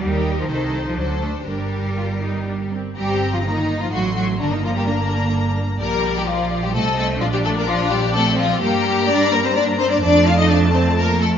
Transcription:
X:1
M:3/4
L:1/16
Q:1/4=127
K:Gm
V:1 name="Violin section"
B4 c4 c4 | B8- B2 z2 | b8 c'4 | b12 |
d8 e4 | d12 | b12 | a12 |]
V:2 name="Violin section"
G4 A4 A4 | G8- G2 z2 | G3 F E3 F ^F2 F2 | D E F G D6 z2 |
B3 G F3 G A2 A2 | F G A B F2 G2 A2 F2 | G4 d2 B c d2 c d | d2 f e d2 c2 B2 A2 |]
V:3 name="Viola section"
E4 E4 D4 | D4 F2 E2 D2 C2 | C4 B,4 A,4 | B,12 |
G,4 F,4 C4 | D8 C4 | B,4 G,4 B,4 | A,12 |]
V:4 name="Cello section" clef=bass
G,3 F, E,3 F, ^F,2 A,2 | G,8- G,2 z2 | G,3 F, E,3 F, ^F,2 F,2 | D, E, F, G, D,6 z2 |
B,3 G, F,3 G, A,2 A,2 | F, G, A, B, F,2 G,2 A,2 F,2 | G,4 D2 B, C D2 C D | D2 F E D2 C2 B,2 A,2 |]
V:5 name="Double bass section" clef=bass
E,,4 C,,4 D,,4 | G,,,8- G,,,2 z2 | G,,,8 A,,,4 | G,,,12 |
B,,,8 C,,4 | B,,,12 | G,,12 | F,,12 |]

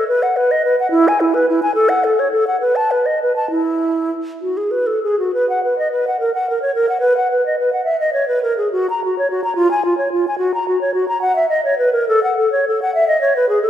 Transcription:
X:1
M:6/8
L:1/16
Q:3/8=71
K:E
V:1 name="Flute"
B f B d B f E g E B E g | A f A c A f B a B d B a | E6 F G B A G F | [K:B] B f B d B f A f A c A f |
B f B d B f e d c B A G | F a F c F a ^E g E c E g | F a F c F a f e d c B A | [K:F#dor] A f A c A f e d c B G A |]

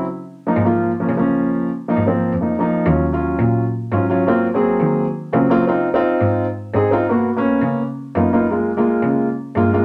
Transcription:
X:1
M:4/4
L:1/16
Q:1/4=170
K:Db
V:1 name="Grand piano"
z4 z [F,B,E] z [F,B,F]3 z [F,B,D] z [F,B,D]3- | [F,B,D]3 z2 [F,B,E] z [F,B,C]3 z [F,B,E] z [F,B,E]3 | [G,DF]2 z [G,DF]6 z3 [G,DF] z [G,DF] z | [G,B,CF]2 z [G,B,CA]6 z3 [G,B,CF] z [G,B,CF] z |
[CEF]2 z [CEF]6 z3 [CEA] z [CEF] z | [B,_CG]2 z [B,CD]4- [B,CD] z4 [B,CEF] z [B,CEF] z | [A,B,F]2 z [A,B,F]6 z3 [A,B,F] z [A,B,F] z |]
V:2 name="Cello" clef=bass
D,6 A,,6 D,4- | D,6 A,,4 F,,2 z4 | E,,6 B,,6 A,,4- | A,,6 E,6 D,4- |
D,6 A,,6 A,,4- | A,,6 D,6 G,,4- | G,,6 D,6 =G,,4 |]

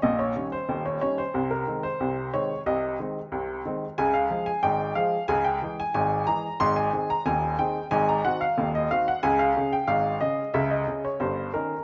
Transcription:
X:1
M:2/4
L:1/16
Q:1/4=91
K:Ab
V:1 name="Upright piano"
e d2 c2 d d c- | c B2 c3 d2 | e2 z6 | a f2 a g2 f2 |
a g2 a a2 b2 | c' a2 b a2 g2 | a b _g f2 e f g | a f2 g f2 e2 |
_f e2 d c2 B2 |]
V:2 name="Upright piano" clef=bass
[B,,,B,,]2 [E,G,D]2 [E,,,E,,]2 [E,G,D]2 | [C,,C,]2 [E,A,C]2 [C,,C,]2 [E,A,C]2 | [C,,C,]2 [E,A,C]2 [C,,C,]2 [E,A,C]2 | [D,,D,]2 [F,A,A]2 [A,,,A,,]2 [F,A,A]2 |
[D,,D,]2 [_F,A,A]2 [A,,,A,,]2 [F,A,A]2 | [A,,,A,,]2 [E,CA]2 [E,,,E,,]2 [E,CA]2 | [A,,,A,,]2 [E,C_G]2 [E,,,E,,]2 [E,CG]2 | [D,,D,]2 [D,DA]2 [A,,,A,,]2 [D,DA]2 |
[D,,D,]2 [D,DA]2 [G,,,G,,]2 [E,DE]2 |]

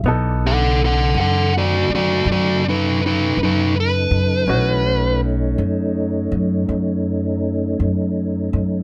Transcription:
X:1
M:12/8
L:1/8
Q:3/8=54
K:Bmix
V:1 name="Lead electric guitar"
z [Af] [Af] [Af] [F=d] [Fd] [Fd] [^DB] [DB] [DB] B2- | B2 z8 z2 |]
V:2 name="Upright piano"
[B,DA]12 | [CDF]12 |]
V:3 name="Tonewheel organ"
[E,A=d] [C,^DA]8- [C,DA]3 | [E,A,C] [A,CD]8- [A,CD]3 |]
V:4 name="Upright bass" clef=bass
B,,,3 F,,2 F,, F,,3 F,,2 F,, | B,,,3 F,,2 F,, F,,3 F,,2 F,, |]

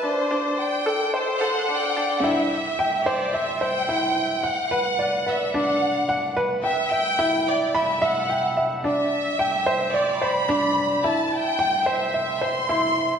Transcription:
X:1
M:4/4
L:1/8
Q:1/4=109
K:Em
V:1 name="Violin section"
c2 g2 c f g2 | e3 d e g3 | f3 e f3 z | e g2 d e f2 z |
e4 d b3 | a g2 e2 c'3 |]
V:2 name="Grand piano"
D D z A c A D D | E z g c e c E z | f B d B D z f B | g e E z b e g e |
D z g c d c D z | E z g c e c E z |]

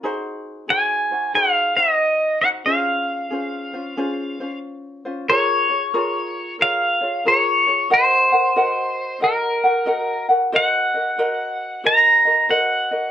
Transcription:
X:1
M:4/4
L:1/8
Q:"Swing" 1/4=92
K:Db
V:1 name="Pedal steel guitar"
z2 a2 f e2 g | f6 z2 | [K:Bbm] d4 f2 d2 | c4 B3 z |
g4 b2 g2 |]
V:2 name="Ukulele"
[EGAc]2 [EGAc] [EGc] [EGAc] [EGc]2 [EGc] | [DFAc]2 [DFAc] [DFc] [DFAc] [DFc]2 [DFc] | [K:Bbm] [FABd] [FAd] [FABd]2 [FABd] [FAd] [FABd] [FAd] | [GBeg] [GBg] [GBeg]2 [GBeg] [GBg] [GBeg] [GBg] |
[GBce] [GBe] [GBce]2 [GBce] [GBe] [GBce] [GBe] |]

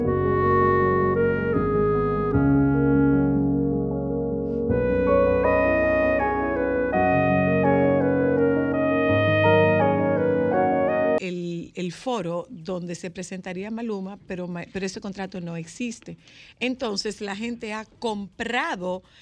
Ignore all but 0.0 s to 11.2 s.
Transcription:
X:1
M:3/4
L:1/16
Q:1/4=81
K:B
V:1 name="Clarinet"
F6 A2 G4 | C8 z4 | B4 d4 c2 B2 | d4 c2 B2 A2 d2- |
d4 c2 B2 c2 d2 |]
V:2 name="Grand piano"
z12 | z12 | z2 [cc']2 [Bb]4 [Gg]4 | [Ff]4 [Gg]6 z2 |
z2 [Aa]2 [Gg]4 [Ff]4 |]
V:3 name="Grand piano"
F,,, G, A, G, F, G, A, G, G,,, G, B, G, | C,, G, A, G, F, G, A, G, C A, G, A, | B,,, F,, =A, B, C E C B, C E C B, | F,, C, F, A, C D C A, C D C A, |
G,, D, F, A, C D C A, C D C A, |]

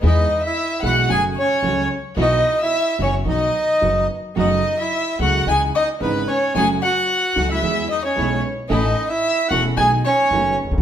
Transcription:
X:1
M:4/4
L:1/16
Q:1/4=111
K:E
V:1 name="Violin"
d3 e3 f2 g2 c4 z2 | d3 e3 c2 d6 z2 | d3 e3 f2 g2 d2 B2 c2 | g2 f4- f e3 d c3 z2 |
d3 e3 f2 g2 c4 z2 |]
V:2 name="Bandoneon"
[Dd]3 [Ee]3 [Ff]2 [Gg]2 [Cc]4 z2 | [Dd]3 [Ee]3 [Cc]2 [Dd]6 z2 | [Dd]3 [Ee]3 [Ff]2 [Gg]2 [Dd]2 [B,B]2 [Cc]2 | [Gg]2 [Ff]4- [Ff] [Ee]3 [Dd] [Cc]3 z2 |
[Dd]3 [Ee]3 [Ff]2 [Gg]2 [Cc]4 z2 |]
V:3 name="String section"
[G,B,E]2 z4 [G,B,E]2 [A,CF]2 z2 [A,CF]2 z2 | [B,EF]2 z4 [B,EF]2 [B,DF]2 z2 [B,DF]2 z2 | [A,CF]2 z4 [A,CF]2 [CDE]2 z2 [CDE]2 z2 | [A,CF]2 z4 [A,CF]2 [G,B,E]2 z2 [G,B,E]2 z2 |
[A,CE]2 z4 [A,CE]2 [A,B,D]2 z2 [A,B,D]2 z2 |]
V:4 name="Grand piano" clef=bass
[E,,E,G,B,G]2 z4 [B,,,B,,E,G,B,G]2 [F,,C,F,A,F]2 z2 [C,,C,F,A,F]2 z2 | [B,,,B,,E,F,B,F]2 z4 [F,,,F,,E,F,B,F]2 [B,,,B,,D,F,B,F]2 z2 [F,,,F,,D,F,B,F]2 z2 | [F,,C,F,A,F]2 z4 [C,,C,F,A,F]2 [C,,C,E,G,D]2 z2 [G,,,G,,C,E,G,D]2 z2 | [F,,C,F,A,F]2 z4 [C,,C,F,A,F]2 [E,,E,G,B,G]2 z2 [B,,,B,,E,G,B,G]2 z2 |
[A,,,A,,E,A,CA]2 z4 [E,,,E,,E,A,CA]2 [B,,,B,,D,A,B,F]2 z2 [F,,,F,,D,A,B,F]2 z/2 C,,/2 =D,,/2 z/2 |]
V:5 name="Upright bass" clef=bass
E,,3/2 z4 z/2 B,,,3/2 z/2 F,,,3/2 z2 z/2 C,,3/2 z2 z/2 | B,,,3/2 z4 z/2 F,,,3/2 z/2 B,,,3/2 z2 z/2 F,,,3/2 z2 z/2 | F,,,3/2 z4 z/2 C,,3/2 z/2 C,,3/2 z2 z/2 G,,,3/2 z2 z/2 | F,,,3/2 z4 z/2 C,,3/2 z/2 E,,3/2 z2 z/2 B,,,3/2 z2 z/2 |
A,,,3/2 z4 z/2 E,,,3/2 z/2 B,,,3/2 z2 z/2 F,,,3/2 z C,,/2 =D,,/2 ^D,,/2 |]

